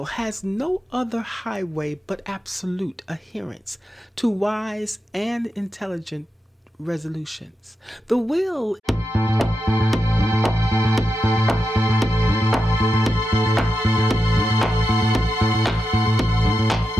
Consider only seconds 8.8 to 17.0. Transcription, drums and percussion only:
8.89 kick
9.41 kick, clap
9.93 kick
10.45 kick, clap
10.98 kick
11.49 kick, clap
12.02 kick
12.54 kick, clap
13.06 kick
13.58 kick, clap
14.11 kick
14.62 kick, clap
15.15 kick
15.67 kick, clap
16.19 kick
16.71 kick, clap

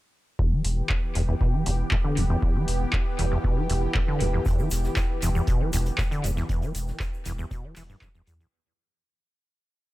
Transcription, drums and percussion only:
0.39 kick
0.65 open hi-hat
0.89 kick, clap
1.15 open hi-hat
1.41 kick
1.66 open hi-hat
1.91 kick, clap
2.17 open hi-hat
2.43 kick
2.68 open hi-hat
2.93 kick, clap
3.19 open hi-hat
3.44 kick
3.70 open hi-hat
3.95 kick, clap
4.20 open hi-hat
4.46 kick, closed hi-hat, shaker
4.59 shaker
4.71 snare, closed hi-hat, open hi-hat, shaker
4.84 snare, shaker
4.96 kick, snare, clap, closed hi-hat, shaker
5.22 closed hi-hat, open hi-hat, shaker
5.35 shaker
5.47 kick, closed hi-hat, shaker
5.73 closed hi-hat, open hi-hat, shaker
5.86 closed hi-hat, shaker
5.98 kick, snare, clap, closed hi-hat, shaker
6.12 closed hi-hat, shaker
6.24 closed hi-hat, open hi-hat, shaker
6.37 snare, shaker
6.49 kick, closed hi-hat, shaker
6.62 closed hi-hat, shaker
6.75 closed hi-hat, open hi-hat, shaker
6.87 snare, shaker
7.00 kick, snare, clap, closed hi-hat, shaker
7.14 shaker
7.26 closed hi-hat, open hi-hat, shaker
7.38 shaker
7.51 kick, closed hi-hat, shaker
7.76 clap, open hi-hat, shaker
7.89 shaker
8.01 kick, snare, clap, closed hi-hat, shaker
8.15 shaker
8.27 closed hi-hat, open hi-hat, shaker
8.40 closed hi-hat, shaker

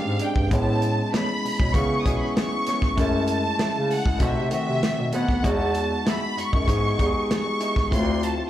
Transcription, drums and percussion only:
0.19 closed hi-hat
0.36 kick
0.51 kick, closed hi-hat
0.82 closed hi-hat
1.14 snare, closed hi-hat
1.45 open hi-hat
1.60 kick
1.74 kick, closed hi-hat
2.06 kick, closed hi-hat
2.37 snare, closed hi-hat
2.66 snare, closed hi-hat
2.82 kick, snare
2.98 kick, closed hi-hat
3.27 closed hi-hat
3.59 snare, closed hi-hat
3.91 open hi-hat
4.06 kick
4.20 kick, closed hi-hat
4.51 closed hi-hat
4.83 snare, closed hi-hat
5.12 closed hi-hat
5.29 kick, snare
5.44 kick, closed hi-hat
5.74 closed hi-hat
6.06 snare, closed hi-hat
6.38 closed hi-hat
6.53 kick
6.68 kick, closed hi-hat
6.99 kick, closed hi-hat
7.31 snare, closed hi-hat
7.60 closed hi-hat
7.76 kick, snare
7.92 kick, closed hi-hat
8.23 closed hi-hat

